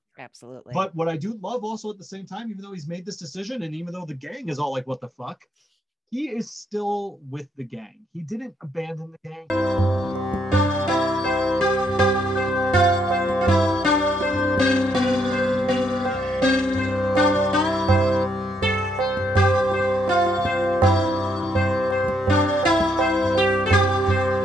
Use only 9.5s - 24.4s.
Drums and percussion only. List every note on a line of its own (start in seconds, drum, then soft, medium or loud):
9.78 tabla tin medium
9.78 tabla ge medium
10.15 tabla na medium
10.34 tabla ke medium
10.53 tabla tin medium
10.53 tabla ge medium
10.89 tabla na medium
11.25 tabla na medium
11.99 tabla na medium
11.99 tabla ge medium
12.74 tabla tin medium
12.74 tabla ge medium
13.11 tabla na medium
13.29 tabla ke medium
13.47 tabla tin medium
13.47 tabla ge medium
14.21 tabla te medium
14.39 tabla te medium
14.58 tabla ke soft
14.76 tabla te soft
14.95 tabla te medium
15.32 tabla te medium
15.68 tabla tin medium
16.05 tabla na soft
16.42 tabla tin medium
17.15 tabla na medium
17.89 tabla na medium
17.89 tabla ge medium
18.62 tabla tin medium
18.62 tabla ge medium
18.99 tabla na medium
19.17 tabla ke medium
19.35 tabla na medium
19.35 tabla ge medium
19.72 tabla te medium
20.08 tabla te medium
20.27 tabla te medium
20.45 tabla ke medium
20.64 tabla te medium
20.82 tabla na loud
20.82 tabla ge medium
21.55 tabla tin medium
21.55 tabla ge medium
21.90 tabla na medium
22.08 tabla ke medium
22.27 tabla tin medium
22.27 tabla ge medium
22.63 tabla na medium
22.80 tabla ke medium
22.99 tabla na medium
23.35 tabla na medium
23.71 tabla na medium
23.71 tabla ge medium
24.08 tabla ge soft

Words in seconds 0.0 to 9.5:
Absolutely. But what I do love also at the same time, even though he's made this decision and even though the gang is all like, what the fuck? He is still with the gang. He didn't abandon the gang.